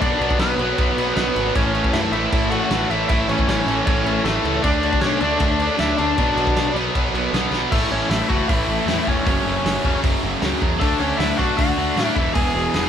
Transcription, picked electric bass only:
0.01 B1
0.20 B1
0.39 B1
0.58 B1
0.79 B1
0.96 B1
1.16 B1
1.36 G#1
1.56 A1
1.93 F#2
2.12 A1
2.33 A1
2.70 A1
2.89 A1
3.10 A1
3.28 A1
3.47 A1
3.66 A1
3.87 A1
4.04 A1
4.24 A1
4.44 C#2
4.64 D2
5.02 B2
5.22 D2
5.40 D2
5.80 D2
5.99 D2
6.18 B1
6.36 B1
6.56 B1
6.74 B1
6.95 B1
7.14 B1
7.33 B1
7.51 B1
7.72 A1
7.90 A1
8.09 A1
8.30 F#1
8.49 A1
8.67 A1
8.86 E2
9.07 E1
9.26 F#1
9.45 F#1
9.64 F#1
9.84 E1
10.04 F#1
10.23 F#1
10.42 C#2
10.62 E2
10.82 D2
10.99 D2
11.19 D2
11.39 B1
11.59 D2
11.77 D2
11.96 A2
12.16 E1
12.36 E1
12.55 E1
12.74 E1

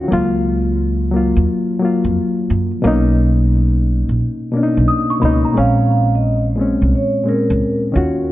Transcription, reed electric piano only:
Already playing: D#3 C#4 F4 F#4
0.08 F#3 A#3
0.13 F4
1.11 F#3 A#3
1.16 F4
1.79 F#3 A#3
1.85 F4
2.82 B2 A#3 C#4
2.87 D#4
4.52 B2 A#3 C#4
4.57 D4
4.63 D#4
5.20 B2 A#3 C#4
5.25 D#4
5.52 A#2 G#3 C4
5.58 C#4
6.56 A#2 G#3 C4
6.61 C#4
7.23 A#2 G#3 C4
7.29 C#4
7.92 D#3 C#4 F4
7.97 F#4

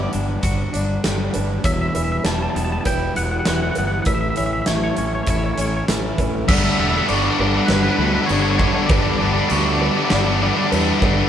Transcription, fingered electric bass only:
0.15 G1
0.43 G1
0.75 G1
1.06 G1
1.36 G1
1.64 E1
1.96 E1
2.24 E1
2.56 E1
2.86 E1
3.17 E1
3.48 E1
3.78 G1
4.06 A1
4.39 A1
4.68 A1
4.98 A1
5.27 A1
5.58 A1
5.89 A1
6.19 A1
6.48 G1
6.80 E1
7.10 G1
7.39 G1
7.68 G1
7.98 D2
8.30 G1
8.90 G1
9.21 G1
9.51 D2
10.12 G1
10.73 E2
11.02 G1

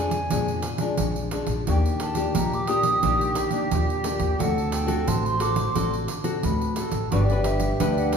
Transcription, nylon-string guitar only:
Already playing: F2 F3 G#3 D4
0.31 A#2 F3 G#3 D4
0.79 F3 G#3 D4
0.99 F2
1.32 F3 G#3 D4
1.68 D#3 A#3 D4 G4
2.16 A#3 D4 G4
2.35 A#2
2.68 A#3 D4 G4
3.03 D#3 A#3 D4 G4
3.52 A#3 D4 G4
3.72 A#2
4.04 A#3 D4 G4
4.39 D3 C4 F#4 A4
4.87 C4 F#4 A4
5.06 A2
5.40 C4 F#4 A4
5.75 D3 C4 F#4 A4
6.24 C4 F#4 A4
6.43 A2
6.77 C4 F#4 A4
7.12 G3 D4 F#4 B4
7.31 D4 B4
7.80 D3 D4 B4

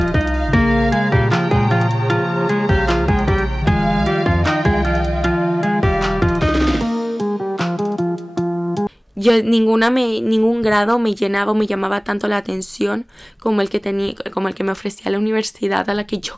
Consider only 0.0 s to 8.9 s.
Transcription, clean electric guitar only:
Already playing: F3
0.14 D#4 D#5
0.53 A#3 A#4
0.92 G#3 G#4
1.12 G3 G4
1.32 F3 F4
1.51 G#3 G#4
1.71 F3 F4
2.10 F3 F4
2.49 G#3 G#4
2.69 G3 G4
2.89 F3 F4
3.08 G#3 G#4
3.28 G3 G4
3.67 G#3 G#4
4.06 G3 G4
4.26 F3 F4
4.46 D#4 D#5
4.65 G#3 G#4
4.85 F3 F4
5.24 F3 F4
5.63 G#3 G#4
5.83 G3 G4
6.22 F3 F4
6.42 D#4 D#5
6.81 A#3 A#4
7.20 G#3 G#4
7.40 G3 G4
7.59 F3 F4
7.79 G#3 G#4
7.99 F3 F4
8.37 F3 F4
8.77 G#3 G#4

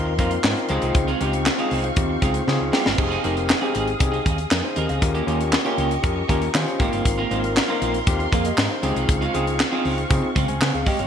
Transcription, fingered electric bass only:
Already playing: D#2
0.19 F2
0.44 G#2
0.70 C#2
0.82 C2
0.95 C#2
1.21 C#2
1.71 C2
1.97 D#2
2.22 C#2
2.48 C#3
2.61 C#2
2.87 G1
2.98 F1
3.25 F1
3.75 G#1
4.01 C2
4.26 D#2
4.51 F2
4.77 D#2
4.89 C#2
5.02 D#2
5.27 D#2
5.78 C#2
6.04 F2
6.29 D#2
6.55 D#3
6.80 G#1
6.93 G1
7.05 G#1
7.31 G#1
7.82 A#1
8.07 D#2
8.33 F2
8.58 G#2
8.83 C#2
8.96 C2
9.09 C#2
9.35 C#2
9.85 C#2
10.11 C#3
10.36 C#3
10.49 C#2
10.61 C#3
10.74 C#2
10.99 G1

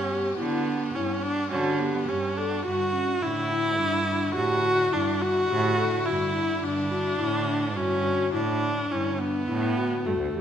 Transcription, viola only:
Already playing: C#4
0.37 B3
0.95 C#4
1.23 D4
1.51 C#4
1.79 B3
2.08 C#4
2.38 D4
2.66 F#4
3.22 E4
4.35 F#4
4.93 D4
5.21 F#4
6.06 E4
6.63 D4
7.77 C#4
8.34 D4
8.91 C#4
9.19 B3
10.06 A3

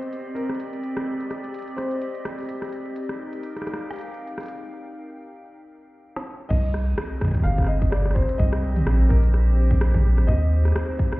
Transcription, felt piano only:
Already playing: C5
0.35 A#4
1.76 C5
6.49 D#5
7.44 F5
7.67 D#5
7.91 D5
8.14 C5
8.38 D#5
9.09 A#4
10.27 D#5

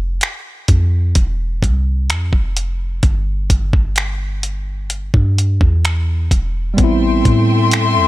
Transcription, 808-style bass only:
Already playing: F1
0.69 F2
1.16 E1
1.63 C2
2.09 F2
2.33 F1
3.03 G1
3.50 G1
5.14 G2
5.61 E2
6.31 E1
6.78 A1
7.25 A2
7.96 E2

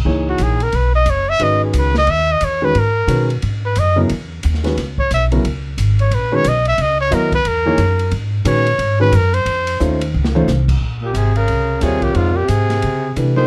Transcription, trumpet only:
0.29 F#4
0.43 G#4
0.63 A#4
0.76 B4
0.95 D#5
1.10 C#5
1.29 E5
1.43 D#5
1.64 G#4
1.78 B4
1.98 D#5
2.10 E5
2.32 D#5
2.44 C#5
2.65 B4
2.79 A#4
3.65 B4
3.79 D#5
4.99 C#5
5.14 E5
6.01 C#5
6.14 B4
6.35 C#5
6.48 D#5
6.68 E5
6.81 D#5
7.01 C#5
7.14 A#4
7.35 B4
7.48 A#4
8.47 C#5
9.01 B4
9.16 A#4
9.34 C5
11.05 G4
11.17 G#4
11.37 A#4
11.83 G#4
12.03 G4
12.16 F4
12.36 G4
12.49 G#4
13.37 C5

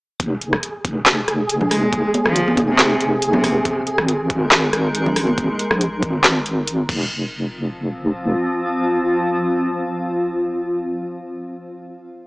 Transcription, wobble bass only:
0.20 F1
0.85 F1
2.26 G#1
2.57 F1
3.98 G#1
4.30 G#1
4.52 G#1
5.71 A#1
6.03 G#1
6.67 G#1
6.89 F1

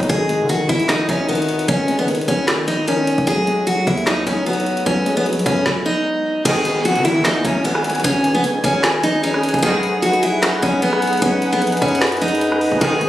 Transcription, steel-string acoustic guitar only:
0.10 G#4
0.49 F#4
0.69 E4
0.89 D#4
1.09 C#4
1.29 B3
1.68 C#4
1.99 B3
2.28 C#4
2.68 D#4
2.88 C#4
3.27 G#4
3.67 F#4
3.87 E4
4.07 D#4
4.27 C#4
4.46 B3
4.86 C#4
5.17 B3
5.46 C#4
5.86 D#4
6.45 G#4
6.85 F#4
7.05 E4
7.25 D#4
7.45 C#4
7.65 B3
8.04 C#4
8.35 B3
8.64 C#4
9.03 D#4
9.24 C#4
9.63 G#4
10.02 F#4
10.23 E4
10.43 D#4
10.63 C#4
10.82 B3
11.22 C#4
11.53 B3
11.82 C#4
12.21 D#4
12.81 G#4

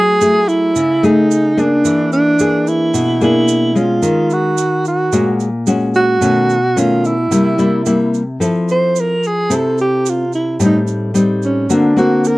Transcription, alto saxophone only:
Already playing: G#4
0.48 E4
1.05 D#4
1.59 D4
2.13 D4
2.68 E4
3.24 E4
3.77 F4
4.33 F#4
4.88 F#4
5.96 F#4
6.79 F4
7.07 E4
8.71 C5
9.00 A#4
9.27 G#4
9.55 A4
9.81 G4
10.09 F4
10.35 E4
10.66 D#4
11.45 C#4
11.73 D4
11.99 F#4
12.28 A#4

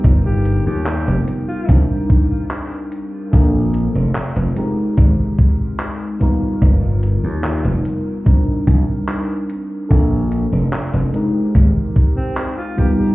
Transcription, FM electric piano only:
Already playing: G3 B3 D#4 F4 A#4
1.67 G3 C4 D4 D#4 A#4
3.32 C4 D4 F4 A4 A#4
4.55 G#3 C4 D#4 G4 A#4
6.19 G3 B3 D#4 F4 A#4
8.25 G3 C4 D4 D#4 A#4
9.89 C4 D4 F4 A4 A#4
11.12 G#3 C4 D#4 G4 A#4
12.77 G3 B3 D#4 F4 A#4

